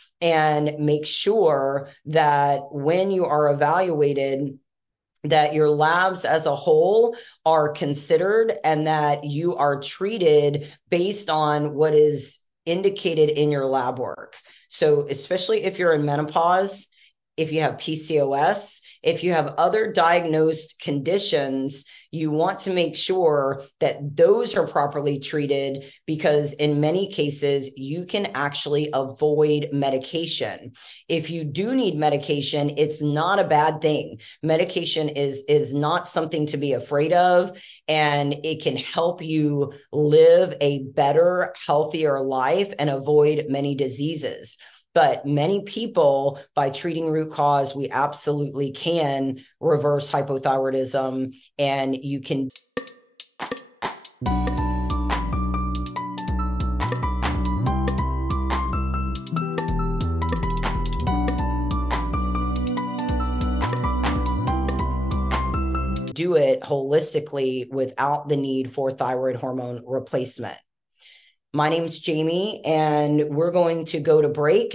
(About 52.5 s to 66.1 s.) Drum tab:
CC |------------------------------------------------------------------------------------------------|x-----------------------------------------------------------------------------------------------|------------------------------------------------------------------------------------------------|------------------------------------------------------------------------------------------------|
HH |x-----------x-----x-----------------x-----------x--x--x--x--------------x-----------x-----------|x-----------x-----x-----------------x-----------x-----------------------------------x-----x-----|x-----------x-----x-----------------x-----------x---x---x---------------x-----------x-----------|x-----------x-----x-----------------x-----------x-----------------------------------x-----x-----|
CP |------------------------------------------------x-----------------------x-----------------------|------------------------------------------------x-----------------------------------------------|------------------------------------------------x-----------------------x-----------------------|------------------------------------------------x-----------------------------------------------|
SD |------------r-----------------------------------------r-----------------------------------------|------------r-----------------------------------------------------------------------------------|------------------------------------------------------r-----------------------------------------|------------r-----------------------------------------------------------------------------------|

CC |------------------------------------------------------------------------------------------------|------------------------------------------------------------------------------------------------|------------------------------------------------------------------------------------------------|------------------------------------------------------------------------------------------------|
HH |x-----------x-----x-----------------x-----------x---x---x---x---x---x---x-----------x---x---x---|x-----------x-----x-----------------x-----------x-----------------------------------x-----x-----|x-----------x-----x-----------------x-----------x---x---x---------------x-----------x-----------|x-----------x-----x-----------------x-----------x-----------------------------------x-----x-----|
CP |------------------------------------------------------------------------x-----------------------|------------------------------------------------x-----------------------------------------------|------------------------------------------------x-----------------------x-----------------------|------------------------------------------------x-----------------------------------------------|
SD |------------r-----------------------------------------r-----------------------------------------|------------r-----------------------------------------------------------------------------------|------------------------------------------------------r-----------------------------------------|------------r-----------------------------------------------------------------------------------|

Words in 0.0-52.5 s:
And make sure that when you are evaluated, that your labs as a whole are considered and that you are treated based on what is indicated in your lab work. So, especially if you're in menopause, if you have PCOS, if you have other diagnosed conditions, you want to make sure that those are properly treated because in many cases you can actually avoid medication. If you do need medication, it's not a bad thing. Medication is is not something to be afraid of and it can help you live a better, healthier life and avoid many diseases. But many people, by treating root cause, we absolutely can reverse hypothyroidism, and you can